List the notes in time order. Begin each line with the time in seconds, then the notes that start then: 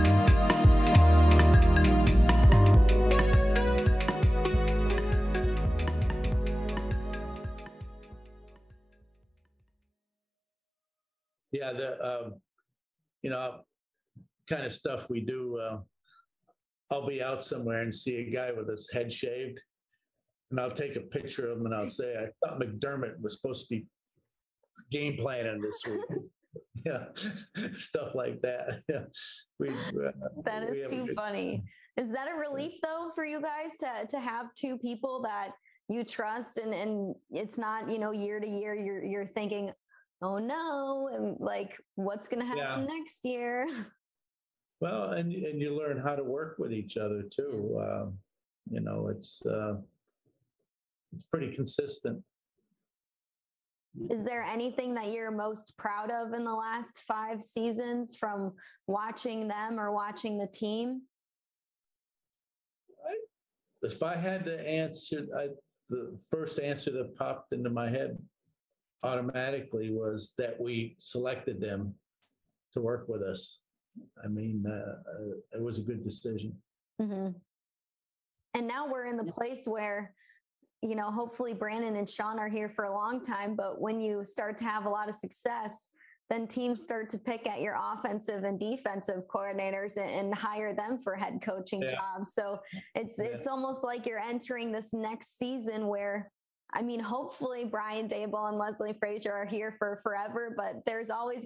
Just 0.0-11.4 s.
Already playing: D#3 G3 A#3 D#4 F4 G4 D#5
0.05 G2, closed hi-hat
0.27 kick, closed hi-hat, claves
0.50 cross-stick, closed hi-hat
0.64 kick
0.87 closed hi-hat
0.92 D#2 G3 D#4 F4, closed hi-hat
1.27 G3
1.31 D#4, closed hi-hat
1.35 G4, cross-stick, closed hi-hat
1.54 kick, claves
1.62 closed hi-hat
1.76 claves
1.83 A#1, closed hi-hat
2.07 A#1, kick, closed hi-hat
2.29 cross-stick, closed hi-hat
2.43 kick
2.49 G2 G3 D#4 F4, cross-stick
2.66 closed hi-hat
2.72 G#1 D#3 G#3 B3 F#4 B4 D#5, kick
2.89 closed hi-hat
3.06 G#3 F#4
3.11 C#5, closed hi-hat
3.19 cross-stick
3.33 kick, closed hi-hat, claves
3.55 B4, closed hi-hat, claves
3.64 B1
3.78 closed hi-hat
3.86 kick, claves
4.00 closed hi-hat
4.08 cross-stick
4.23 kick, closed hi-hat
4.45 F#4, closed hi-hat
4.51 G#1 G#3 F#4
4.55 B4
4.68 closed hi-hat
4.86 G#3 F#4
4.90 G#4 C#5, closed hi-hat
4.98 cross-stick
5.12 kick, closed hi-hat, claves
5.35 F#4, closed hi-hat, claves
5.43 G#1 F#4
5.57 closed hi-hat
5.65 D#2, kick
5.79 closed hi-hat
5.88 cross-stick
6.02 kick, closed hi-hat
6.10 B1, cross-stick
6.24 F#1, closed hi-hat
6.30 G#1 G#3 F#4 G#4 B4, kick
6.46 closed hi-hat
6.65 G#3 F#4, closed hi-hat
6.73 C#5
6.77 cross-stick
6.91 kick, closed hi-hat, claves
7.13 closed hi-hat, claves
7.22 B1
7.36 closed hi-hat
7.44 kick, claves
7.58 closed hi-hat
7.66 cross-stick
7.81 kick, closed hi-hat
8.03 closed hi-hat
8.09 G#1 G#3 F#4 B4
8.25 closed hi-hat
8.43 G#3
8.48 F#4, closed hi-hat
8.52 C#5
8.56 cross-stick
8.70 kick, closed hi-hat, claves
8.92 closed hi-hat, claves
9.01 G#1
9.15 closed hi-hat
9.23 D#2, kick
9.37 closed hi-hat
9.45 C#2, cross-stick
9.60 kick, closed hi-hat
9.68 cross-stick
9.82 closed hi-hat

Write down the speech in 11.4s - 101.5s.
Yeah, the, um, you know, kind of stuff we do, uh, I'll be out somewhere and see a guy with his head shaved. And I'll take a picture of him and I'll say, I thought McDermott was supposed to be game planning this week. Yeah, stuff like that. Yeah. We, uh, That is too good- funny. Is that a relief though for you guys to to have two people that you trust and and it's not, you know, year to year you're you're thinking, "Oh no," and like what's going to happen next year? Well, and and you learn how to work with each other too. Um, you know, it's uh, it's pretty consistent. Is there anything that you're most proud of in the last 5 seasons from watching them or watching the team? If I had to answer, I, the first answer that popped into my head automatically was that we selected them to work with us. I mean, uh, uh, it was a good decision. hmm And now we're in the place where, you know, hopefully Brandon and Sean are here for a long time. But when you start to have a lot of success, then teams start to pick at your offensive and defensive coordinators and, and hire them for head coaching Yeah. jobs. So it's Yeah. it's almost like you're entering this next season where I mean, hopefully Brian Daboll and Leslie Frazier are here for forever, but there's always